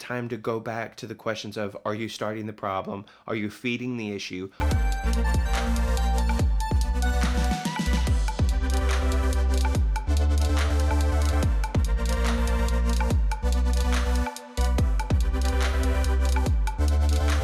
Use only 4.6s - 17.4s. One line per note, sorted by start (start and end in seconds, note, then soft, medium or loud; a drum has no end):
4.61 4.69 D2 loud
4.61 4.70 D4 loud
4.61 4.70 A4 medium
4.61 4.70 C5 medium
4.61 4.70 E5 medium
4.61 4.70 G5 loud
4.61 high woodblock medium
4.71 4.78 A#1 medium
4.71 4.81 A#3 loud
4.71 4.81 A#4 medium
4.71 4.81 C5 medium
4.71 4.81 D5 medium
4.71 5.03 G5 medium
4.71 4.81 A5 loud
4.71 kick loud
4.71 closed hi-hat medium
4.92 closed hi-hat medium
5.03 5.43 A#1 loud
5.03 5.43 A#3 medium
5.03 5.43 A#4 medium
5.03 5.43 C5 medium
5.03 5.43 D5 medium
5.03 5.43 A#5 loud
5.13 closed hi-hat medium
5.24 5.36 A5 medium
5.34 kick medium
5.34 closed hi-hat medium
5.45 5.64 A#1 medium
5.45 5.64 A#3 medium
5.45 5.64 A#4 medium
5.45 5.64 C5 medium
5.45 5.64 D5 medium
5.45 5.57 G5 loud
5.45 5.64 A#5 medium
5.55 clap loud
5.55 closed hi-hat medium
5.66 5.74 A#1 medium
5.66 5.75 A#3 medium
5.66 5.75 A#4 medium
5.66 5.75 C5 medium
5.66 5.75 D5 medium
5.66 5.75 A5 medium
5.76 5.85 A#1 loud
5.76 5.86 A#3 medium
5.76 5.86 A#4 medium
5.76 5.86 C5 medium
5.76 5.86 D5 medium
5.76 5.86 A5 medium
5.76 closed hi-hat medium
5.87 5.95 A#1 loud
5.87 5.95 A#3 loud
5.87 5.95 A#4 medium
5.87 5.95 C5 medium
5.87 5.95 D5 medium
5.87 5.95 A#5 loud
5.97 6.36 A#1 loud
5.97 6.38 A#3 medium
5.97 6.38 A#4 medium
5.97 6.38 C5 medium
5.97 6.38 D5 medium
5.97 6.10 G5 loud
5.97 6.38 A#5 loud
5.97 closed hi-hat medium
6.18 6.31 A5 medium
6.18 closed hi-hat medium
6.29 high woodblock medium
6.39 kick loud
6.39 closed hi-hat medium
6.60 6.73 A5 loud
6.60 closed hi-hat medium
6.71 7.11 B1 loud
6.71 7.11 B3 medium
6.71 7.11 B4 medium
6.71 7.11 D5 medium
6.71 7.11 F#5 medium
6.71 7.11 A5 medium
6.71 kick medium
6.81 closed hi-hat medium
7.02 7.15 F#5 medium
7.02 closed hi-hat medium
7.13 7.32 B1 medium
7.13 7.31 B3 medium
7.13 7.31 B4 medium
7.13 7.31 D5 medium
7.13 7.31 F#5 medium
7.13 7.32 A5 medium
7.23 snare medium
7.23 clap loud
7.23 closed hi-hat medium
7.34 7.50 B1 medium
7.34 7.53 B3 loud
7.34 7.53 B4 medium
7.34 7.53 D5 medium
7.34 7.53 F#5 medium
7.34 7.53 A5 loud
7.34 snare medium
7.44 7.57 F#5 medium
7.44 closed hi-hat medium
7.51 snare medium
7.65 7.97 B5 loud
7.65 snare medium
7.65 closed hi-hat medium
7.76 snare loud
7.76 high woodblock medium
7.86 8.05 B1 loud
7.86 7.95 B3 medium
7.86 7.95 B4 medium
7.86 7.95 D5 medium
7.86 7.95 F#5 medium
7.86 7.95 B5 medium
7.86 closed hi-hat medium
7.93 snare loud
7.93 high woodblock medium
8.07 8.14 C2 loud
8.07 8.16 C4 loud
8.07 8.16 G4 loud
8.07 8.16 B4 medium
8.07 8.16 D5 loud
8.07 8.16 E5 loud
8.07 kick loud
8.07 closed hi-hat medium
8.07 crash loud
8.28 closed hi-hat medium
8.28 high woodblock medium
8.39 8.79 C2 loud
8.39 8.78 C4 medium
8.39 8.78 G4 medium
8.39 8.78 B4 medium
8.39 8.78 D5 medium
8.39 8.78 G5 loud
8.39 kick loud
8.49 closed hi-hat medium
8.70 closed hi-hat medium
8.74 closed hi-hat medium
8.77 8.99 C4 medium
8.77 8.99 G4 medium
8.77 8.99 B4 medium
8.77 8.99 D5 medium
8.77 8.99 G5 medium
8.77 closed hi-hat medium
8.81 9.00 C2 loud
8.91 clap loud
8.91 closed hi-hat medium
9.02 9.10 C2 medium
9.02 9.10 C4 medium
9.02 9.10 G4 medium
9.02 9.10 B4 medium
9.02 9.10 D5 medium
9.02 9.10 E5 medium
9.12 9.21 C2 loud
9.12 9.21 C4 medium
9.12 9.21 G4 medium
9.12 9.21 B4 medium
9.12 9.21 D5 medium
9.12 9.21 E5 medium
9.12 closed hi-hat medium
9.23 9.31 C2 loud
9.23 9.30 C4 loud
9.23 9.30 G4 medium
9.23 9.30 B4 medium
9.23 9.30 D5 medium
9.23 9.30 G5 loud
9.33 9.72 C2 loud
9.33 9.74 C4 medium
9.33 9.74 G4 medium
9.33 9.74 B4 medium
9.33 9.74 D5 medium
9.33 9.74 G5 loud
9.33 closed hi-hat medium
9.54 closed hi-hat medium
9.58 closed hi-hat medium
9.61 closed hi-hat medium
9.61 high woodblock medium
9.75 kick loud
9.75 closed hi-hat medium
9.96 closed hi-hat medium
9.96 high woodblock medium
10.07 10.47 D2 loud
10.07 10.46 D4 medium
10.07 10.46 A4 medium
10.07 10.46 C5 medium
10.07 10.46 E5 medium
10.07 10.46 F#5 medium
10.17 closed hi-hat medium
10.38 closed hi-hat soft
10.41 closed hi-hat medium
10.45 10.68 D2 medium
10.45 closed hi-hat medium
10.49 10.67 D4 medium
10.49 10.67 A4 medium
10.49 10.67 C5 medium
10.49 10.67 E5 medium
10.49 10.67 G5 medium
10.59 clap loud
10.59 closed hi-hat medium
10.70 10.88 D2 medium
10.70 10.88 D4 medium
10.70 10.88 A4 medium
10.70 10.88 C5 medium
10.70 10.88 E5 medium
10.70 10.88 G5 loud
10.80 closed hi-hat medium
10.91 11.09 D2 loud
10.91 11.09 D4 loud
10.91 11.09 A4 medium
10.91 11.09 C5 medium
10.91 11.09 E5 medium
10.91 11.09 G5 loud
10.91 high woodblock medium
11.01 closed hi-hat medium
11.12 11.30 D2 loud
11.12 11.30 D4 medium
11.12 11.30 A4 medium
11.12 11.30 C5 medium
11.12 11.30 E5 medium
11.12 11.30 F#5 medium
11.22 closed hi-hat medium
11.25 closed hi-hat medium
11.29 11.41 D2 medium
11.29 11.41 D4 loud
11.29 11.41 A4 medium
11.29 11.41 C5 medium
11.29 11.41 G5 loud
11.29 closed hi-hat medium
11.33 11.41 E5 medium
11.43 11.50 A#1 loud
11.43 11.52 A#3 loud
11.43 11.52 A#4 medium
11.43 11.52 C5 medium
11.43 11.52 D5 medium
11.43 11.52 A5 loud
11.43 kick loud
11.43 closed hi-hat medium
11.64 closed hi-hat medium
11.64 high woodblock medium
11.75 12.14 A#1 loud
11.75 12.14 A#3 medium
11.75 12.14 A#4 medium
11.75 12.14 C5 medium
11.75 12.14 D5 medium
11.75 12.14 A#5 loud
11.75 kick loud
11.85 closed hi-hat medium
12.06 closed hi-hat soft
12.09 closed hi-hat medium
12.13 12.35 A#1 medium
12.13 12.35 A#3 medium
12.13 12.35 A#4 medium
12.13 12.35 C5 medium
12.13 12.35 D5 medium
12.13 closed hi-hat medium
12.17 12.35 A#5 medium
12.26 clap loud
12.26 closed hi-hat medium
12.38 12.46 A#1 loud
12.38 12.46 A#3 medium
12.38 12.46 A#4 medium
12.38 12.46 C5 medium
12.38 12.46 D5 medium
12.38 12.46 A5 medium
12.47 12.56 A#1 loud
12.47 12.57 A#3 medium
12.47 12.57 A#4 medium
12.47 12.57 C5 medium
12.47 12.57 D5 medium
12.47 12.57 A5 medium
12.47 closed hi-hat medium
12.58 12.66 A#1 loud
12.58 12.66 A#3 medium
12.58 12.66 A#4 medium
12.58 12.66 C5 medium
12.58 12.66 D5 medium
12.58 12.66 A#5 loud
12.68 13.07 A#1 loud
12.68 13.09 A#3 medium
12.68 13.09 A#4 medium
12.68 13.09 C5 medium
12.68 13.09 D5 medium
12.68 13.09 A#5 loud
12.68 closed hi-hat medium
12.89 closed hi-hat medium
12.93 closed hi-hat medium
12.96 closed hi-hat medium
13.00 high woodblock medium
13.10 kick loud
13.10 closed hi-hat medium
13.31 closed hi-hat medium
13.31 high woodblock medium
13.42 13.82 B1 loud
13.42 13.82 B3 medium
13.42 13.82 B4 medium
13.42 13.82 D5 medium
13.42 13.82 F#5 medium
13.42 13.82 A5 medium
13.52 closed hi-hat medium
13.73 closed hi-hat soft
13.77 closed hi-hat medium
13.81 14.03 B1 loud
13.81 14.03 B3 medium
13.81 14.03 B4 medium
13.81 14.03 D5 medium
13.81 14.03 F#5 medium
13.81 14.03 A5 medium
13.81 closed hi-hat medium
13.94 clap loud
13.94 closed hi-hat medium
14.05 14.21 B1 medium
14.05 14.24 B3 loud
14.05 14.24 B4 medium
14.05 14.24 D5 medium
14.05 14.24 F#5 medium
14.05 14.24 A5 loud
14.15 closed hi-hat medium
14.26 high woodblock medium
14.36 closed hi-hat medium
14.57 14.76 B1 loud
14.57 14.67 B3 medium
14.57 14.67 B4 medium
14.57 14.67 D5 medium
14.57 14.67 F#5 medium
14.57 14.67 B5 medium
14.57 closed hi-hat medium
14.61 closed hi-hat medium
14.64 closed hi-hat medium
14.78 14.85 C2 loud
14.78 14.88 C4 loud
14.78 14.88 G4 medium
14.78 14.88 B4 loud
14.78 14.88 D5 medium
14.78 14.88 E5 loud
14.78 kick loud
14.78 closed hi-hat medium
14.99 closed hi-hat medium
14.99 high woodblock medium
15.10 15.50 C2 loud
15.10 15.50 C4 medium
15.10 15.50 G4 medium
15.10 15.50 B4 medium
15.10 15.50 D5 medium
15.10 15.50 G5 loud
15.10 kick loud
15.21 closed hi-hat medium
15.41 closed hi-hat soft
15.45 closed hi-hat medium
15.48 15.71 C2 medium
15.48 15.71 C4 medium
15.48 15.71 G4 medium
15.48 15.71 B4 medium
15.48 15.71 D5 medium
15.48 15.71 G5 medium
15.48 closed hi-hat medium
15.62 clap loud
15.62 closed hi-hat medium
15.73 15.81 C2 medium
15.73 15.82 C4 medium
15.73 15.82 G4 medium
15.73 15.82 B4 medium
15.73 15.82 D5 medium
15.73 15.82 E5 medium
15.83 15.92 C2 medium
15.83 15.93 C4 medium
15.83 15.93 G4 medium
15.83 15.93 B4 medium
15.83 15.93 D5 medium
15.83 15.93 E5 medium
15.83 closed hi-hat medium
15.94 16.02 C2 loud
15.94 16.02 C4 loud
15.94 16.02 G4 medium
15.94 16.02 B4 medium
15.94 16.02 D5 medium
15.94 16.02 G5 loud
16.04 16.43 C2 loud
16.04 16.45 C4 medium
16.04 16.45 G4 medium
16.04 16.45 B4 medium
16.04 16.45 D5 medium
16.04 16.45 G5 medium
16.04 closed hi-hat medium
16.25 closed hi-hat soft
16.29 closed hi-hat medium
16.32 closed hi-hat medium
16.32 high woodblock medium
16.46 kick loud
16.46 closed hi-hat medium
16.67 closed hi-hat medium
16.67 high woodblock medium
16.78 17.18 D2 loud
16.78 17.17 D4 medium
16.78 17.17 A4 medium
16.78 17.17 C5 medium
16.78 17.18 E5 medium
16.78 17.17 F#5 medium
16.88 closed hi-hat medium
17.09 closed hi-hat medium
17.13 closed hi-hat medium
17.16 closed hi-hat medium
17.20 17.39 D2 medium
17.20 17.38 D4 medium
17.20 17.38 A4 medium
17.20 17.38 C5 medium
17.20 17.38 E5 medium
17.20 17.39 G5 medium
17.30 clap loud
17.30 closed hi-hat medium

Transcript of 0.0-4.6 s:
time to go back to the questions of: Are you starting the problem? Are you feeding the issue?